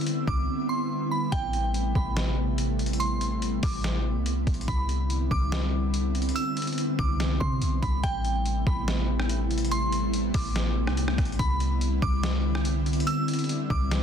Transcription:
Already playing: D3 G3 B3 C4 E4 E6
0.01 closed hi-hat
0.07 closed hi-hat
0.28 C2 D6, kick
0.69 C6
1.11 B5
1.32 A1 C3 G3 A3 G5, kick, closed hi-hat
1.53 closed hi-hat
1.74 closed hi-hat
1.95 A1 B5, kick
2.16 snare, closed hi-hat
2.58 closed hi-hat
2.79 closed hi-hat
2.86 closed hi-hat
2.93 closed hi-hat
3.00 C6, closed hi-hat
3.21 closed hi-hat
3.42 closed hi-hat
3.63 A1 D6, kick, open hi-hat
3.84 snare, closed hi-hat
4.16 C2
4.26 closed hi-hat
4.47 A1, kick, closed hi-hat
4.54 closed hi-hat
4.61 closed hi-hat
4.68 C2 D3 B3 C4 E4 B5, kick, closed hi-hat
4.89 closed hi-hat
5.10 closed hi-hat
5.31 C2 D6, kick
5.52 snare, closed hi-hat
5.94 closed hi-hat
6.15 closed hi-hat
6.22 closed hi-hat
6.29 closed hi-hat
6.36 E6, closed hi-hat
6.57 closed hi-hat
6.62 closed hi-hat
6.67 closed hi-hat
6.73 closed hi-hat
6.78 closed hi-hat
6.99 C2 D6, kick
7.20 snare, closed hi-hat
7.40 C3 C6, kick
7.62 B1, closed hi-hat
7.82 C2 B5, kick, closed hi-hat
8.03 A1 C3 G3 A3 B3 E4 G5, kick, closed hi-hat
8.25 closed hi-hat
8.46 closed hi-hat
8.67 A1 B5, kick
8.88 snare, closed hi-hat
9.20 cross-stick
9.29 closed hi-hat
9.51 closed hi-hat
9.58 closed hi-hat
9.65 closed hi-hat
9.71 C6, closed hi-hat
9.92 closed hi-hat
10.13 closed hi-hat
10.34 A1 D6, kick, open hi-hat
10.56 snare, closed hi-hat
10.87 C2, cross-stick
10.97 closed hi-hat
11.08 cross-stick
11.18 A1, kick, cross-stick, closed hi-hat
11.25 closed hi-hat
11.32 closed hi-hat
11.39 C2 D3 C4 E4 B5, kick, closed hi-hat
11.60 closed hi-hat
11.81 closed hi-hat
12.02 C2 D6, kick
12.23 snare, closed hi-hat
12.55 cross-stick
12.65 closed hi-hat
12.86 closed hi-hat
12.93 closed hi-hat
13.00 closed hi-hat
13.07 E6, closed hi-hat
13.28 closed hi-hat
13.33 closed hi-hat
13.39 closed hi-hat
13.44 closed hi-hat
13.49 closed hi-hat
13.70 C2 D6, kick
13.91 snare, closed hi-hat

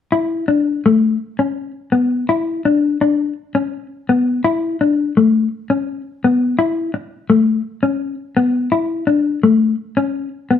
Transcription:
0.12 E4
0.48 D4
0.86 A3
1.39 C#4
1.92 B3
2.29 E4
2.65 D4
3.01 D4
3.55 C#4
4.09 B3
4.45 E4
4.81 D4
5.17 A3
5.70 C#4
6.24 B3
6.59 E4
6.94 muted clean electric guitar stroke
7.30 A3
7.83 C#4
8.37 B3
8.72 E4
9.07 D4
9.43 A3
9.97 C#4
10.51 B3

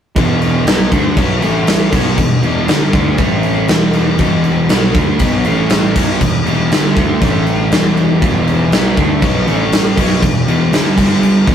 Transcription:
0.16 E1 E2 B2 E3, kick, crash
0.42 crash
0.66 B1 B2 F#3 B3, snare, crash
0.92 D2 D3 A3 D4, kick, crash
1.17 B1 B2 F#3 B3, kick, crash
1.42 A1 A2 E3 A3, crash
1.67 snare, crash
1.92 B1 B2 F#3 B3, kick, crash
2.18 E1 E2 B2, kick, crash
2.43 E1 E2 B2 E3, crash
2.68 G1 G2 D3 G3, snare, crash
2.93 D2 D3 A3 D4, kick, crash
3.18 A1 A2 E3 A3, kick, crash
3.43 crash
3.68 E1 E2 B2 E3, snare, crash
3.93 crash
4.18 E1 E2 B2 E3, kick, crash
4.44 crash
4.69 B1 B2 F#3 B3, snare, crash
4.94 D2 D3 A3 D4, kick, crash
5.19 B1 B2 F#3 B3, kick, crash
5.45 A1 A2 E3 A3, crash
5.70 snare, crash
5.95 B1 B2 F#3 B3, kick, crash
6.21 E1 E2 B2, kick, crash
6.46 E1 E2 B2 E3, crash
6.71 G1 G2 D3 G3, snare, crash
6.96 D2 D3 A3 D4, kick, crash
7.21 A1 A2 E3 A3, kick, crash
7.47 crash
7.71 E1 E2 B2 E3, snare, crash
7.97 crash
8.22 E1 E2 B2 E3, kick, crash
8.47 crash
8.72 B1 B2 F#3 B3, snare, crash
8.97 D2 D3 A3 D4, kick, crash
9.22 B1 B2 F#3 B3, kick, crash
9.47 A1 A2 E3 A3, crash
9.72 snare, crash
9.97 B1 B2 F#3 B3, kick, crash
10.22 E1 E2 B2, kick, crash
10.47 E1 E2 B2 E3, crash
10.72 G1 G2 D3 G3, snare, crash
10.98 G1 G2 D3 G3, kick, crash
11.23 crash
11.47 E1 E2 B2 E3, kick, crash

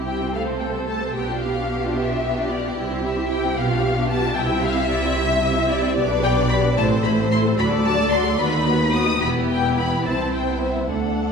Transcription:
Already playing: C2 C3 G4
0.06 E4 G4 G5
0.21 C4 E4
0.34 A3 A4 F5
0.48 C4 C5
0.59 A3 A4 G5
0.75 C4 C5
0.87 A3 A4 A5
1.01 C4 C5
1.14 B1 B2 B3 G4 G5
1.29 D4 F4
1.41 B3 G4 F5
1.58 D4 F4
1.70 B3 G4
1.82 D4 F4
1.95 B3 G4 E5
2.08 D4 F4
2.23 B3 G4
2.36 D4 F4
2.49 B3 G4 D5
2.63 D4 F4
2.76 C2 C3 E4 G4
2.89 C4 E4
3.02 E4 G4 E5
3.16 C4 E4
3.29 E4 G4 G5
3.44 C4 E4
3.56 B1 B2 B3 G4 F5
3.69 D4 F4
3.81 B3 G4
3.96 D4 F4
4.09 B3 G4 A5
4.23 D4 F4
4.36 C2 C3 E4 G4 E5 G5
4.50 C4 E4
4.62 E4 G4 F5
4.76 C4 E4
4.88 E4 G4 D5
5.02 C4 E4
5.15 E4 G4 E5
5.29 C4 E4
5.43 E4 G4
5.55 C4 E4
5.70 E4 G4 D5
5.83 C4 E4
5.95 B1 B2 B3 G4 D5
6.10 D4 B4
6.22 B3 G4 G5
6.35 D4 B4
6.49 B3 G4 B5
6.62 D4 B4
6.76 A1 A2 A3 E4 C5 A5
6.89 C4 A4
7.04 A3 E4 B5
7.17 C4 A4
7.31 A3 E4 C6
7.44 C4 A4
7.58 D2 F#3 F#4 D5 B5
7.71 A3 A4
7.85 F#3 F#4 A5
7.98 A3 A4
8.12 F#3 F#4 C6
8.26 A3 A4
8.38 D#2 B3 F#4 B4 B5
8.52 A3 D#4
8.67 B3 F#4
8.80 A3 D#4
8.93 B3 F#4 D#6
9.07 A3 D#4
9.20 E1 E2 B3 E4 G4 B5
9.49 G5
9.77 B5
10.04 C2 C4 E4 C5 A5
10.34 G5
10.48 B3
10.63 E5
10.91 D2 A3 D4 A4 F#5

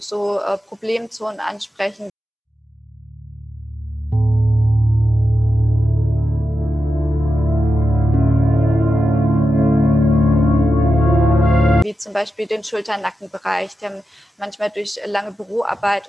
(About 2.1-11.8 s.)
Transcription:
2.45 D2 A2 D3
3.22 E4
4.10 A2 F4
5.33 C#5
8.14 C#4
10.20 F3 F5

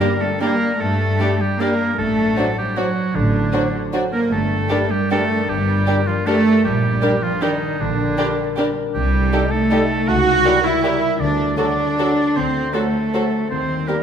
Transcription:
Already playing: G2 G3 A#3 D4 A#4
0.00 G3 D4 G4 D5
0.20 A3 G4 A4
0.39 G3 A#3 D4 G4 A#4 D5
0.61 D4
0.79 G2 A3 A4
0.99 G3
1.19 G3 D4 G4 D5
1.39 G3 G4
1.60 G3 A#3 D4 G4 A#4 D5
1.80 D4
1.98 A1 A2 A3 A4
2.17 F#3
2.37 F#3 D4 F#4 C5 D5
2.57 G3 F#4 G4
2.76 F#3 D4 F#4 C5 D5
2.97 D4
3.14 A1 A2 D3 D4
3.34 F#3
3.52 F#3 D4 F#4 C5 D5
3.74 F#4
3.91 F#3 D4 F#4 C5 D5
3.95 D4 F#4
4.12 A#3 D4 A#4
4.31 G1 G2 A3 A4
4.51 G3
4.69 G3 D4 G4 A#4 D5
4.91 G3 G4
5.11 G3 A3 D4 G4 A4 A#4 D5
5.31 D4
5.48 G1 G2 G3 G4
5.68 G3
5.87 G3 D4 G4 A#4 D5
6.07 F3 F4 G4
6.26 G3 A3 D4 G4 A4 A#4 D5
6.46 D4
6.64 A#1 A#2 G3 G4
6.83 G3
7.01 G3 D4 G4 A#4 D5
7.22 F3 F4 G4
7.41 D#3 G3 D4 D#4 G4 A#4 D5
7.62 D4
7.80 A#1 A#2 D3 D4
7.99 G3
8.17 G3 D4 G4 A#4 D5
8.38 G4
8.57 G3 D4 G4 A#4 D5
8.77 D4
8.94 C2 C3 G3 G4
9.13 A3
9.31 G3 D#4 G4 A4 D#5
9.51 A3 D#4 A4
9.70 G3 D#4 G4 A4 D#5
9.89 D#4
10.08 C#2 C#3 F#4 F#5
10.25 G3
10.44 G3 E4 G4 A#4 C#5
10.64 E4 G4 E5
10.83 G3 E4 G4 A#4 C#5
11.02 E4
11.20 D2 D3 D4 D5
11.38 A3
11.57 F#3 D4 F#4 A4 D5
11.79 F#4
11.98 F#3 F#4 A4 D5
12.19 F#4
12.36 D2 D3 C4 C5
12.55 A3
12.74 F#3 A3 F#4 A4 C5
12.94 A4
13.12 F#3 F#4 A4 C5
13.33 F#4
13.50 D#2 D#3 C4 C5
13.69 G3
13.87 G3 A#3 G4 A#4

